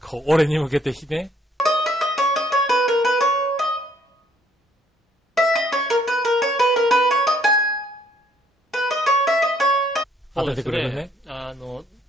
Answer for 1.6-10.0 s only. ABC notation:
X:1
M:6/8
L:1/8
Q:3/8=114
K:C#dor
V:1 name="Mandolin"
d e d c d c | B A B c2 d | z6 | z3 e d c |
A B A c B A | B c d g2 z | z4 B d | c e d c2 d |]